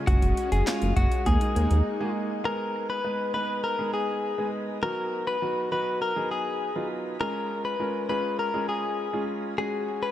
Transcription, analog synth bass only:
0, 0, Header, 1, 2, 480
1, 0, Start_track
1, 0, Tempo, 594059
1, 61, Time_signature, 4, 2, 24, 8
1, 8173, End_track
2, 0, Start_track
2, 0, Title_t, "Analog synth bass"
2, 0, Program_c, 0, 38
2, 61, Note_on_c, 0, 30, 107
2, 151, Note_off_c, 0, 30, 0
2, 180, Note_on_c, 0, 30, 99
2, 271, Note_off_c, 0, 30, 0
2, 421, Note_on_c, 0, 30, 107
2, 511, Note_off_c, 0, 30, 0
2, 662, Note_on_c, 0, 30, 104
2, 752, Note_off_c, 0, 30, 0
2, 780, Note_on_c, 0, 30, 98
2, 871, Note_off_c, 0, 30, 0
2, 1022, Note_on_c, 0, 39, 100
2, 1112, Note_off_c, 0, 39, 0
2, 1261, Note_on_c, 0, 39, 107
2, 1352, Note_off_c, 0, 39, 0
2, 1381, Note_on_c, 0, 39, 97
2, 1472, Note_off_c, 0, 39, 0
2, 8173, End_track
0, 0, End_of_file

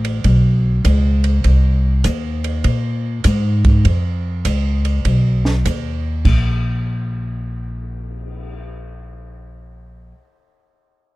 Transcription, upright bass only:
0, 0, Header, 1, 2, 480
1, 0, Start_track
1, 0, Tempo, 600300
1, 1156, Time_signature, 4, 2, 24, 8
1, 8918, End_track
2, 0, Start_track
2, 0, Title_t, "Upright bass"
2, 0, Program_c, 0, 32
2, 0, Note_on_c, 0, 33, 76
2, 182, Note_off_c, 0, 33, 0
2, 195, Note_on_c, 0, 35, 70
2, 661, Note_off_c, 0, 35, 0
2, 675, Note_on_c, 0, 37, 85
2, 1141, Note_off_c, 0, 37, 0
2, 1156, Note_on_c, 0, 36, 70
2, 1621, Note_off_c, 0, 36, 0
2, 1637, Note_on_c, 0, 39, 76
2, 2102, Note_off_c, 0, 39, 0
2, 2113, Note_on_c, 0, 46, 65
2, 2580, Note_off_c, 0, 46, 0
2, 2596, Note_on_c, 0, 44, 79
2, 3061, Note_off_c, 0, 44, 0
2, 3076, Note_on_c, 0, 41, 71
2, 3541, Note_off_c, 0, 41, 0
2, 3559, Note_on_c, 0, 37, 74
2, 4023, Note_off_c, 0, 37, 0
2, 4038, Note_on_c, 0, 35, 70
2, 4502, Note_off_c, 0, 35, 0
2, 4518, Note_on_c, 0, 39, 75
2, 4982, Note_off_c, 0, 39, 0
2, 4996, Note_on_c, 0, 34, 70
2, 8083, Note_off_c, 0, 34, 0
2, 8918, End_track
0, 0, End_of_file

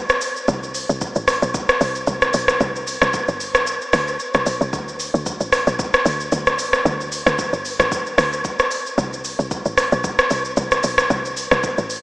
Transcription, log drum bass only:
0, 0, Header, 1, 2, 480
1, 0, Start_track
1, 0, Tempo, 530973
1, 436, Time_signature, 4, 2, 24, 8
1, 10866, End_track
2, 0, Start_track
2, 0, Title_t, "Log drum bass"
2, 0, Program_c, 0, 39
2, 436, Note_on_c, 0, 36, 114
2, 776, Note_off_c, 0, 36, 0
2, 808, Note_on_c, 0, 36, 90
2, 1028, Note_off_c, 0, 36, 0
2, 1047, Note_on_c, 0, 33, 99
2, 1267, Note_off_c, 0, 33, 0
2, 1287, Note_on_c, 0, 35, 92
2, 1507, Note_off_c, 0, 35, 0
2, 1635, Note_on_c, 0, 36, 100
2, 1855, Note_off_c, 0, 36, 0
2, 1874, Note_on_c, 0, 36, 95
2, 2094, Note_off_c, 0, 36, 0
2, 2116, Note_on_c, 0, 35, 94
2, 2336, Note_off_c, 0, 35, 0
2, 2356, Note_on_c, 0, 36, 109
2, 2696, Note_off_c, 0, 36, 0
2, 2729, Note_on_c, 0, 36, 84
2, 2948, Note_off_c, 0, 36, 0
2, 2969, Note_on_c, 0, 31, 91
2, 3209, Note_on_c, 0, 35, 99
2, 3223, Note_off_c, 0, 31, 0
2, 3428, Note_off_c, 0, 35, 0
2, 3556, Note_on_c, 0, 38, 94
2, 3775, Note_off_c, 0, 38, 0
2, 3928, Note_on_c, 0, 36, 90
2, 4027, Note_off_c, 0, 36, 0
2, 4036, Note_on_c, 0, 35, 85
2, 4157, Note_off_c, 0, 35, 0
2, 4167, Note_on_c, 0, 36, 95
2, 4276, Note_on_c, 0, 38, 114
2, 4290, Note_off_c, 0, 36, 0
2, 4616, Note_off_c, 0, 38, 0
2, 4648, Note_on_c, 0, 38, 85
2, 4867, Note_off_c, 0, 38, 0
2, 4886, Note_on_c, 0, 33, 82
2, 5107, Note_off_c, 0, 33, 0
2, 5127, Note_on_c, 0, 35, 101
2, 5347, Note_off_c, 0, 35, 0
2, 5474, Note_on_c, 0, 38, 102
2, 5695, Note_off_c, 0, 38, 0
2, 5716, Note_on_c, 0, 38, 101
2, 5954, Note_on_c, 0, 33, 97
2, 5968, Note_off_c, 0, 38, 0
2, 6175, Note_off_c, 0, 33, 0
2, 6196, Note_on_c, 0, 38, 115
2, 6537, Note_off_c, 0, 38, 0
2, 6567, Note_on_c, 0, 38, 99
2, 6787, Note_off_c, 0, 38, 0
2, 6807, Note_on_c, 0, 31, 93
2, 7027, Note_off_c, 0, 31, 0
2, 7047, Note_on_c, 0, 33, 88
2, 7267, Note_off_c, 0, 33, 0
2, 7394, Note_on_c, 0, 38, 98
2, 7614, Note_off_c, 0, 38, 0
2, 8117, Note_on_c, 0, 36, 112
2, 8457, Note_off_c, 0, 36, 0
2, 8489, Note_on_c, 0, 36, 82
2, 8708, Note_off_c, 0, 36, 0
2, 8729, Note_on_c, 0, 33, 92
2, 8948, Note_off_c, 0, 33, 0
2, 8971, Note_on_c, 0, 35, 105
2, 9189, Note_off_c, 0, 35, 0
2, 9317, Note_on_c, 0, 36, 90
2, 9536, Note_off_c, 0, 36, 0
2, 9556, Note_on_c, 0, 36, 101
2, 9776, Note_off_c, 0, 36, 0
2, 9798, Note_on_c, 0, 35, 85
2, 10017, Note_off_c, 0, 35, 0
2, 10037, Note_on_c, 0, 36, 107
2, 10377, Note_off_c, 0, 36, 0
2, 10410, Note_on_c, 0, 36, 93
2, 10629, Note_off_c, 0, 36, 0
2, 10651, Note_on_c, 0, 33, 95
2, 10866, Note_off_c, 0, 33, 0
2, 10866, End_track
0, 0, End_of_file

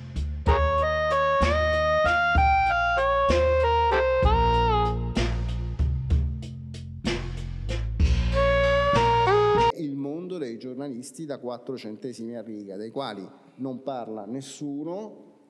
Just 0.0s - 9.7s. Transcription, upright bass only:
0, 0, Header, 1, 2, 480
1, 0, Start_track
1, 0, Tempo, 626959
1, 355, Time_signature, 12, 3, 24, 8
1, 7430, End_track
2, 0, Start_track
2, 0, Title_t, "Upright bass"
2, 0, Program_c, 0, 32
2, 0, Note_on_c, 0, 29, 75
2, 121, Note_on_c, 0, 38, 72
2, 133, Note_off_c, 0, 29, 0
2, 339, Note_off_c, 0, 38, 0
2, 362, Note_on_c, 0, 39, 80
2, 1047, Note_off_c, 0, 39, 0
2, 1077, Note_on_c, 0, 39, 85
2, 1524, Note_off_c, 0, 39, 0
2, 1564, Note_on_c, 0, 39, 76
2, 1780, Note_off_c, 0, 39, 0
2, 1798, Note_on_c, 0, 34, 85
2, 2485, Note_off_c, 0, 34, 0
2, 2514, Note_on_c, 0, 39, 72
2, 2996, Note_off_c, 0, 39, 0
2, 2996, Note_on_c, 0, 36, 70
2, 3216, Note_off_c, 0, 36, 0
2, 3236, Note_on_c, 0, 34, 86
2, 3924, Note_off_c, 0, 34, 0
2, 3952, Note_on_c, 0, 34, 81
2, 4403, Note_off_c, 0, 34, 0
2, 4433, Note_on_c, 0, 36, 74
2, 4654, Note_off_c, 0, 36, 0
2, 4674, Note_on_c, 0, 29, 82
2, 5363, Note_off_c, 0, 29, 0
2, 5393, Note_on_c, 0, 29, 68
2, 5878, Note_off_c, 0, 29, 0
2, 5878, Note_on_c, 0, 33, 68
2, 6097, Note_off_c, 0, 33, 0
2, 6122, Note_on_c, 0, 34, 87
2, 6807, Note_off_c, 0, 34, 0
2, 6838, Note_on_c, 0, 34, 82
2, 7286, Note_off_c, 0, 34, 0
2, 7309, Note_on_c, 0, 34, 83
2, 7430, Note_off_c, 0, 34, 0
2, 7430, End_track
0, 0, End_of_file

